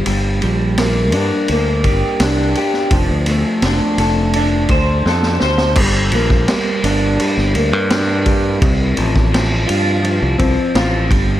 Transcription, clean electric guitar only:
X:1
M:4/4
L:1/8
Q:1/4=84
K:Gm
V:1 name="Clean electric guitar"
G, G, B, D B, G D G | F, A, D A D c A c | G, B, G, D G, B, D G, | C, F, F, F F, C F G, |]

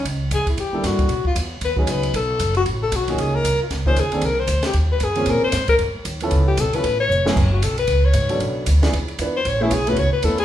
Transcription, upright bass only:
X:1
M:4/4
L:1/8
Q:"Swing" 1/4=230
K:Db
V:1 name="Upright bass" clef=bass
D,,2 F,,2 =E,, z =G,,2 | =B,, z =E,,2 ^D,,2 ^C,,2 | =B,,,2 ^F,,,2 =A,,,2 B,,,2 | D,,2 C,, z D,,2 E,, z |
C,,2 =D,,2 E,,2 G,,2 | B,, z A,,2 F,, z E,,2 | D,,2 _C,, z =A,,,2 F,,,2 | [K:F#m] F,,,2 B,,,2 C,,2 G,,2 |
B,,,2 D,,2 E,,2 ^E,,2 | A,,,2 B,,,2 C,, z E,,2 |]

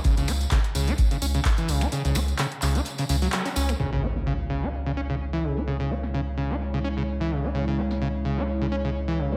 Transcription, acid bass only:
X:1
M:4/4
L:1/16
Q:"Swing 16ths" 1/4=128
K:C#m
V:1 name="Acid bass" clef=bass
C, C, E z C, z C, E z C, C C, z E, C, E | C, C, E z C, z C, E z C, C, F, F, C C G, | C, C, E z C, z C, E z C, C C, z E, C, E | C, C, E z C, z C, E z C, C C, z E, C, E |
C, C, E z C, z C, E z C, C C, z E, C, E |]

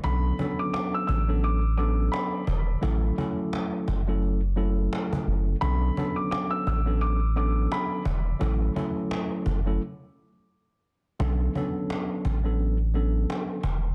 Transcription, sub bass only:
X:1
M:4/4
L:1/8
Q:"Swing 16ths" 1/4=86
K:Bm
V:1 name="Sub bass" clef=bass
B,,, z2 A,,,3 z E,,, | A,,, z2 F,,,3 z F,,, | B,,, z2 A,,,3 z E,,, | A,,, z2 F,,, z4 |
B,,, z2 A,,,3 z E,,, |]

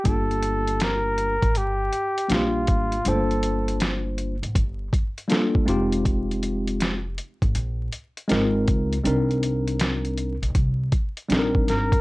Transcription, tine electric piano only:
X:1
M:4/4
L:1/8
Q:"Swing 16ths" 1/4=80
K:Gphr
V:1 name="Tine electric piano"
[G,B,DFG]3 z3 [G,B,DFG]2 | [G,=A,B,DFc]3 z3 [G,B,DF=A] [_A,CEFG]- | [A,CEFG]2 z4 [A,CEFB]2 | [G,CDEB]3 z3 [G,CDE=AB]2 |]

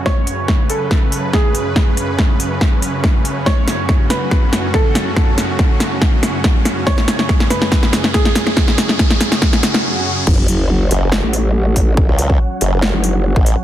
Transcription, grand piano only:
X:1
M:4/4
L:1/8
Q:1/4=141
K:F#m
V:1 name="Grand piano"
c3 A3 G2- | G8 | c3 B3 A2- | A8 |
c3 B3 G2- | G6 z2 | z8 | z8 |]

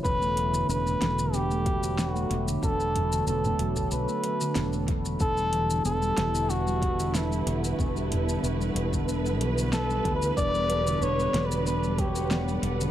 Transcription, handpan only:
X:1
M:4/4
L:1/16
Q:"Swing 16ths" 1/4=93
K:Em
V:1 name="Handpan" clef=bass
B, A, F, D, B, A, F, D, B, A, F, D, B, A, F, D, | B, A, F, D, B, A, F, D, B, A, F, D, B, A, F, D, | B, G, E, D, B, G, E, D, B, G, E, D, B, G, E, D, | B, G, E, D, B, G, E, D, B, G, E, D, B, G, E, D, |
B, G, F, D, B, G, F, D, B, G, F, D, B, G, F, D, |]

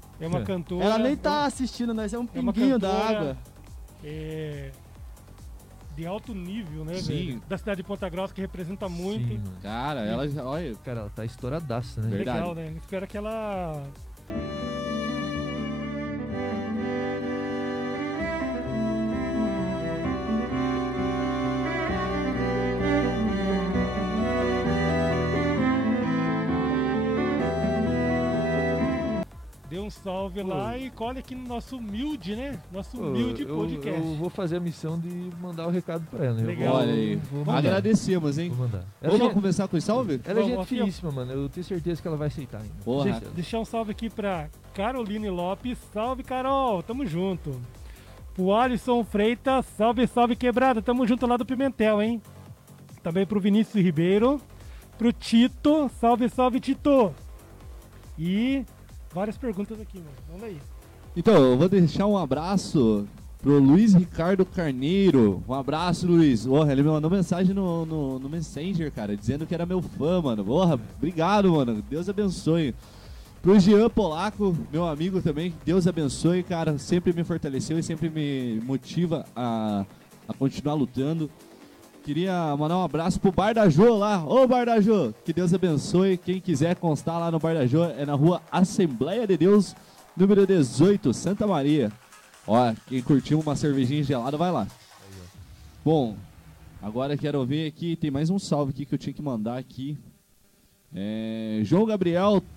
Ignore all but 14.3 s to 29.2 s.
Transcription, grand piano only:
X:1
M:4/4
L:1/8
Q:1/4=129
K:G
V:1 name="Grand piano"
D,, B, D D, D,, A, D A,, | G,, B, D, D D, B, D, D | C,, C C, E C,, C C, E | C,, D C, F C,, D C, F |
B,,, D B,, G B,,, D B,, G | B,,, D F,, F E,, D B,, G | A,, C E, E D,, D A,, F | E,, B, B,, E E,, [^CG] D,, [DF] |]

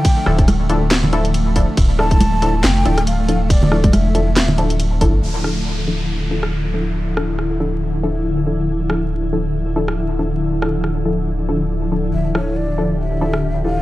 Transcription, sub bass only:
X:1
M:4/4
L:1/8
Q:"Swing 16ths" 1/4=139
K:Dm
V:1 name="Sub bass" clef=bass
z D,,,6 z | D,,,4 F,,, D,,,3- | D,,,2 E,,,2 D,,,3 G,,, | z8 |
z8 | z8 | z8 | D,,,8 |]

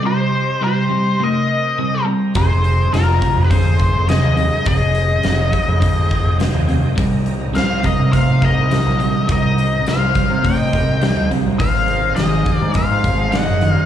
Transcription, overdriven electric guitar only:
X:1
M:4/4
L:1/8
Q:1/4=104
K:Cm
V:1 name="Overdriven electric guitar" clef=bass
[C,G,]2 [C,G,] [C,G,] [C,=A,]2 [C,G,] [C,G,] | [F,,C,]2 [F,,C,] [F,,C,] [F,,D,]2 [F,,C,] [F,,C,] | [F,,C,]2 [F,,C,] [F,,C,] [F,,D,]2 [F,,C,] [F,,C,] | [C,G,]2 [C,G,] [C,G,] [C,=A,]2 [C,G,] [C,G,] |
[C,G,]2 [C,G,] [C,G,] [C,=A,]2 [C,G,] [C,G,] | [A,,E,]2 [A,,E,] [A,,E,] [A,,F,]2 [A,,E,] [A,,E,] |]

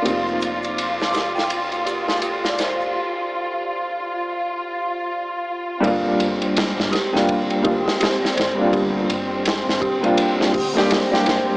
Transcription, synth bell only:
X:1
M:4/4
L:1/16
Q:"Swing 16ths" 1/4=83
K:Gm
V:1 name="Synth bell"
G4 z2 G g z2 G G G d c z | z16 | G4 z2 G g z2 G G G d c z | G4 z2 G g z2 G G G d c z |]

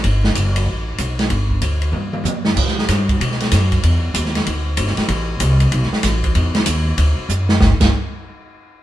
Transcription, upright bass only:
X:1
M:4/4
L:1/8
Q:"Swing" 1/4=190
K:G
V:1 name="Upright bass" clef=bass
G,,,2 F,,,2 A,,,2 B,,,2 | G,,,2 D,,2 G,,2 F,,2 | A,,2 G,,2 B,,2 F,,2 | E,,2 _E,,2 D,,2 G,,, z |
A,,,2 C,,2 B,,, z A,,,2 | E,,2 _E,,2 D,, z F,,2 | G,,, G,,, z6 |]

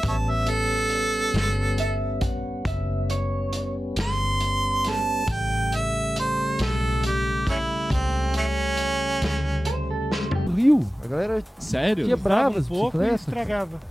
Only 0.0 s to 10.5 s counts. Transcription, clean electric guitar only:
X:1
M:12/8
L:1/16
Q:3/8=46
K:Amix
V:1 name="Clean electric guitar"
z8 e2 f2 e2 c3 z6 z | z16 z4 =c A c G |]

